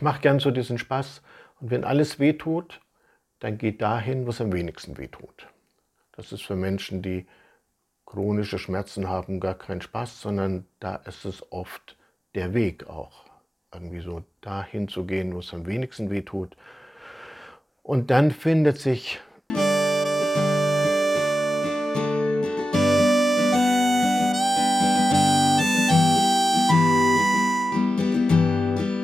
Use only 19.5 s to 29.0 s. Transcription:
X:1
M:4/4
L:1/16
Q:"Swing" 1/4=76
K:G
V:1 name="Harmonica"
d2 d12 z2 | d4 f4 g4 g2 a2 | g4 b6 z6 |]
V:2 name="Steel-string acoustic guitar"
[D,G,DGA]3 [DGA] [D,G,DGA]2 [G,DGA]2 [D,A,DFA]2 [A,DFA]2 [D,A,DFA]2 [A,DFA] [DFA] | [G,,D,G,B,DB] [G,B,DB]2 [G,B,DB] [G,,D,G,B,DB]2 [G,B,DB] [G,B,DB]2 [G,B,DB] [G,B,DB] [G,B,DB] [G,,D,G,B,DB]2 [G,B,DB] [G,B,DB] | [G,,E,G,B,EG] [G,B,EG]2 [G,B,EG] [G,,E,G,B,EG]2 [G,B,EG] [G,B,EG]2 [G,B,EG] [G,B,EG] [G,B,EG] [G,,E,G,B,EG]2 [G,B,EG]2 |]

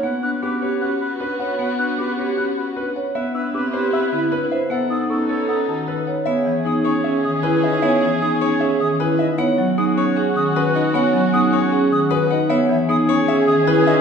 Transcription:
X:1
M:4/4
L:1/8
Q:1/4=154
K:B
V:1 name="Flute"
z f' =d' z f' b z2 | z f' =d' z f' b z2 | z e' =d' z e' b z2 | z d' c' z d' =a z2 |
[K:E] z e d' c' z d' g d | z e d' c' z d' g d | z f d' c' z d' g d | z f d' c' z d' g d |
z e d' c' z d' g d |]
V:2 name="Grand piano"
f z =G c f z B f | f z =G c f z B f | e z =G =c e z B e | f z =A c f z B f |
[K:E] e z G c e z B e | e z G c e z B e | f z G c f z B f | f z G c f z B f |
e z G c e z B e |]
V:3 name="Oboe"
B B B B B B B B | B B B B B B B z | B B B B B B B z | =A A A A A A A z |
[K:E] G8- | G6- G z | F8- | F6- F z |
G8 |]
V:4 name="Vibraphone"
z =D C =G z F D c | z =D C =G z F D c | z =D =C =G z E D =c | z D C =A z F D c |
[K:E] c z D C G z E D | c z D C G z E D | c z D C G z F D | c z D C G z F D |
c z D C G z E D |]
V:5 name="String section"
[B,F]8- | [B,F]6- [B,F] z | [B,E]6- [B,E] z | [B,D]6- [B,D] z |
[K:E] [CG]8- | [CG]6- [CG] z | [CF]8- | [CF]6- [CF] z |
[CG]8 |]
V:6 name="Marimba"
B, z B, z C z3 | B, z B, z C z3 | B, z B, z =C =D, z2 | B, z B, z C D, z2 |
[K:E] B, E, B, z C D, z2 | B, E, B, z C D, z2 | B, F, B, z C D, z2 | B, F, B, z C D, z2 |
B, E, B, z C D, z2 |]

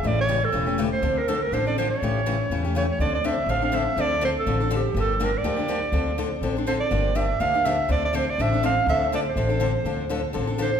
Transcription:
X:1
M:4/4
L:1/8
Q:"Swing" 1/4=244
K:Dm
V:1 name="Clarinet"
d ^c2 A3 z =c- | c B A B c d c ^c- | ^c6 c c | d d e2 f f e2 |
d2 c A3 G2 | A2 B d4- d- | d3 z3 c d- | d2 e2 f2 e2 |
d d c d e2 f2 | e2 d c4- c- | c3 z3 c2 |]
V:2 name="Steel-string acoustic guitar"
[^C,E,A,^CG] z [C,E,A,CG] z [C,E,A,CG] [A,CG] [C,E,A,CG] z | [D,F,CDA] z [D,F,CDA] z [D,F,CDA] [CDA] [D,F,CDA] z | [^C,E,A,^CG] z [C,E,A,CG] z [C,E,A,CG] [A,CG] [C,E,A,CG] z | [D,F,CDA] z [D,F,CDA] z [D,F,CDA] [CDA] [D,F,CDA] z |
[D,F,CDA] z [D,F,CDA] z [D,F,CDA] [CDA] [D,F,CDA] z | [D,F,B,DG] z [D,F,B,DG] z [D,F,B,DG] [B,DG] [D,F,B,DG] z | [D,F,CDA] z [D,F,CDA] z [D,F,CDA] [CDA] [D,F,CDA] z | [D,F,B,DG] z [D,F,B,DG] z [D,F,B,DG] [B,DG] [D,F,B,DG] z |
[D,F,CDA] z [D,F,CDA] z [D,F,CDA] [CDA] [D,F,CDA] z | [D,F,CDA] z [D,F,CDA] z [D,F,CDA] [CDA] [D,F,CDA] z | [D,F,CDA] z [D,F,CDA] z [D,F,CDA] [CDA] [D,F,CDA] z |]
V:3 name="Upright bass" clef=bass
A,,,4 E,,,4 | D,,4 A,,,4 | A,,,4 E,,4 | D,,4 A,,,4 |
D,,4 A,,,4 | G,,,4 D,,4 | D,,4 A,,,4 | G,,,4 D,,4 |
D,,4 A,,,4 | D,,4 A,,,4 | D,,4 A,,,4 |]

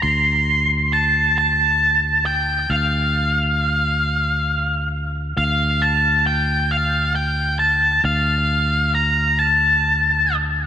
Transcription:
X:1
M:6/8
L:1/8
Q:3/8=45
K:Bblyd
V:1 name="Lead electric guitar"
c'2 a a2 g | f4- f z | f a g f g a | f2 b a2 z |]
V:2 name="Fingered electric bass" clef=bass
D,,6 | D,,6 | D,,6 | D,,6 |]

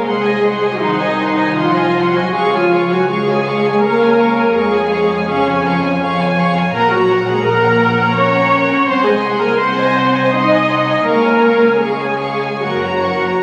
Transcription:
X:1
M:3/4
L:1/16
Q:1/4=81
K:Db
V:1 name="Violin section"
c' a c' a c' a c' a c' a c' a | d' a d' a d' a d' a d' a d' a | d' a d' a d' a d' a d' a d' a | b g b g b g b g b g b g |
c' a c' a c' a c' a c' a c' a | d' a d' a d' a d' a d' b d' b |]
V:2 name="Violin section"
[cg] [ea] [cg] [ea] [cg] [ea] [cg] [ea] [cg] [ea] [cg] [ea] | [Af] [da] [Af] [da] [Af] [da] [Af] [da] [Af] [da] [Af] [da] | [Af] [da] [Af] [da] [Af] [da] [Af] [da] [Af] [da] [Af] [da] | [Bg] [db] [Bg] [db] [Bg] [db] [Bg] [db] [Bg] [db] [Bg] [db] |
[cg] [ea] [cg] [ea] [cg] [ea] [cg] [ea] [cg] [ea] [cg] [ea] | [Af] [da] [Af] [da] [Af] [da] [Af] [da] [Bg] [db] [Bg] [db] |]
V:3 name="Viola section"
A4 E4 F3 G | A F2 G A4 B4 | A4 D4 z4 | B G2 A B4 d4 |
c A2 B c4 e4 | B4 A4 G4 |]
V:4 name="Cello section" clef=bass
A,4 E,4 F,3 G, | A, F,2 G, A,4 B,4 | A,4 D,4 z4 | B, G,2 A, B,4 D4 |
C A,2 B, C4 E4 | B,4 A,4 G,4 |]
V:5 name="Double bass section" clef=bass
C,,12 | D,,12 | F,,12 | B,,,12 |
C,,12 | D,,8 G,,,4 |]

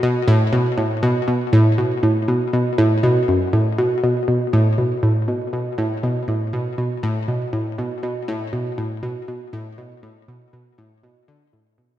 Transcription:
X:1
M:4/4
L:1/8
Q:1/4=120
K:Bm
V:1 name="Synth arpeggio sound" clef=bass
B,, A,, B,, A,, B,, B,, A,, B,, | A,, B,, B,, A,, B,, F,, A,, B,, | B,, B,, A,, B,, A,, B,, B,, A,, | B,, A,, B,, B,, A,, B,, A,, B,, |
B,, A,, B,, A,, B,, B,, A,, B,, | A,, B,, B,, A,, B,, D, A,, B,, |]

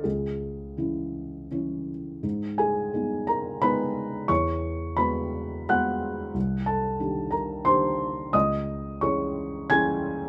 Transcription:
X:1
M:3/4
L:1/8
Q:1/4=88
K:G#m
V:1 name="Felt piano"
G4- G z | z [Gg]2 [Aa] [Bb]2 | [cc']2 [Bb]2 [ff']2 | z [=A=a]2 [^A^a] [=c=c']2 |
[dd']2 [cc']2 [gg']2 |]
V:2 name="Felt piano"
C,,2 [E,CE]2 [E,CE]2 | G,,2 [G,B,D]2 [G,B,D]2 | E,,2 [G,B,F]2 [G,B,F]2 | =C,,2 [_E,=D=G]2 [E,DG]2 |
C,,2 [E,CG]2 [E,CG]2 |]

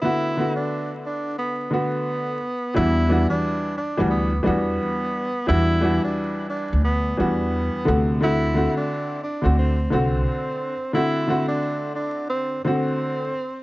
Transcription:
X:1
M:4/4
L:1/16
Q:"Swing 16ths" 1/4=88
K:Em
V:1 name="Tenor saxophone"
E3 D3 D2 B,2 B,6 | E3 D3 D2 B,2 B,6 | E3 D3 D2 B,2 B,6 | E3 D3 D2 C2 C6 |
E3 D3 D2 C2 C6 |]
V:2 name="Upright piano"
[D,A,B,F]2 [D,A,B,F]6- [D,A,B,F] z [D,A,B,F]4 z2 | [E,G,DF]2 [E,G,DF]4 z [E,G,DF]2 z [E,G,DF]4- [E,G,DF] z | [E,G,DF]2 [E,G,DF]6- [E,G,DF] z [E,G,DF]4 [C,D,A,F]2 | [D,A,CF]2 [D,A,CF]4 z [D,A,CF]2 z [D,A,CF]4- [D,A,CF] z |
[D,A,CF]2 [D,A,CF]6- [D,A,CF] z [D,A,CF]4 z2 |]
V:3 name="Upright bass" clef=bass
z16 | E,,3 z4 D,,3 E,,2 z4 | E,,3 z4 D,,3 E,,3 z D,,2- | D,,3 z4 D,,3 C,,2 z4 |
z16 |]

